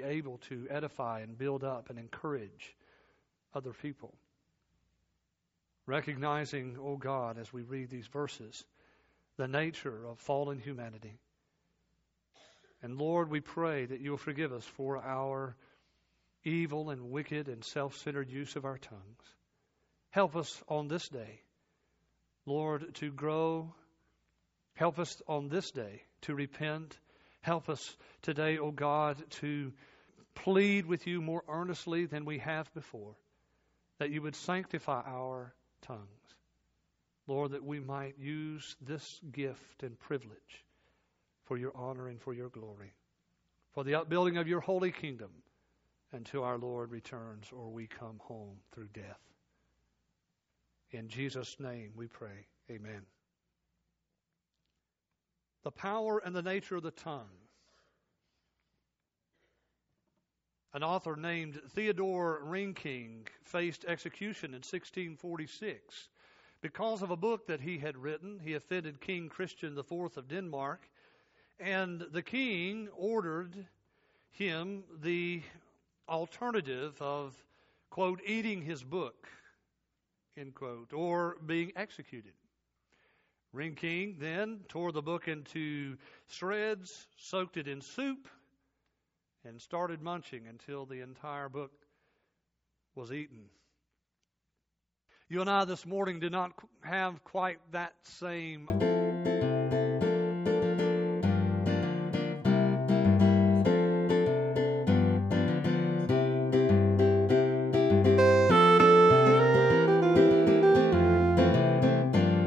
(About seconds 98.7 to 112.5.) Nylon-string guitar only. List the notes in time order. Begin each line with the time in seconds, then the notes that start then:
98.80 F3 C4 E4 A4
99.25 C4 E4 A4
99.41 C3
99.71 C4 E4 A4
100.01 F3 A#3 D4 A4
100.45 A#3 D4 A4
100.62 F3
100.78 A#3 D4 A4
101.23 G2 F3 A#3 D4
101.66 F3 A#3 D4
101.83 D3
102.13 F3 A#3 D4
102.45 C3 G3 A#3 E4
102.88 G3 A#3 E4
103.05 G2
103.19 G3 A#3 E4
103.65 F3 C4 D4 A4
104.09 C4 D4 A4
104.26 C3
104.56 C4 D4 A4
104.87 G2 F3 B3 D4
105.31 F3 B3 D4
105.48 D3
105.64 F3 B3 D4
106.09 C3 C4 E4 G4
106.52 C4 E4 G4
106.69 G2
106.99 C4 E4 G4
107.29 C3 C4 E4 G4
107.73 C4 E4 G4
107.90 G2
108.04 C4 E4 G4
108.49 F3 C4 D4 A4
108.79 C4 D4 A4
109.10 C3
109.26 C4 D4 A4
109.54 A#3 C4 G4
109.70 E3
110.15 A#3 C4 G4
110.31 E3
110.47 A#3 C4 G4
110.75 E3 A3 C4
110.92 F2
111.37 E3 A3 C4
111.54 C3
111.82 E3 A3 C4
112.13 G2 F3 A#3 D4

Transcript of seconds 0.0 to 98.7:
able to edify and build up and encourage other people. Recognizing, O oh God, as we read these verses, the nature of fallen humanity. And Lord, we pray that you'll forgive us for our evil and wicked and self centered use of our tongues. Help us on this day, Lord, to grow. Help us on this day to repent Help us today, O oh God, to plead with you more earnestly than we have before, that you would sanctify our tongues. Lord, that we might use this gift and privilege for your honor and for your glory, for the upbuilding of your holy kingdom until our Lord returns or we come home through death. In Jesus' name we pray. Amen the power and the nature of the tongue. An author named Theodore Reinking faced execution in 1646 because of a book that he had written. He offended King Christian IV of Denmark, and the king ordered him the alternative of, quote, eating his book, end quote, or being executed. Reinking then tore the book into shreds, soaked it in soup, and started munching until the entire book was eaten. You and I this morning did not have quite that same